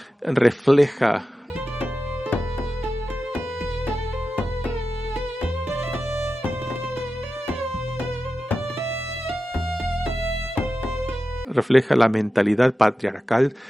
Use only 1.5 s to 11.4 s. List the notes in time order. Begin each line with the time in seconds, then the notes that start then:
Already playing: A4 B4
1.55 E1 C5
1.67 D5
1.81 C5, frame drum
2.26 A4
2.32 E1 B4, frame drum
2.58 frame drum
2.83 A4
3.08 C5
3.33 E2 B4, frame drum
3.61 E1 B4
3.87 A4, frame drum
4.13 C5
4.38 E1 B4, frame drum
4.64 A4, frame drum
5.16 B4
5.41 E2 C5, frame drum
5.67 E1 D5
5.72 C5
5.77 D5
5.83 E5
5.87 E5
5.93 D5, frame drum
6.44 E1 C5, frame drum
6.52 C5
6.62 C5
6.67 C5, frame drum
6.76 C5
6.84 C5
6.96 B4
7.23 D5
7.48 E2 C5, frame drum
7.74 E1
8.00 B4, frame drum
8.25 C5
8.51 E1 D5, frame drum
8.70 D5
8.77 E5
9.29 F5
9.54 E2, frame drum
9.80 E1 F5
10.06 E5, frame drum
10.57 E1 C5, frame drum
10.83 frame drum
11.09 B4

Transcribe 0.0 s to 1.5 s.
refleja,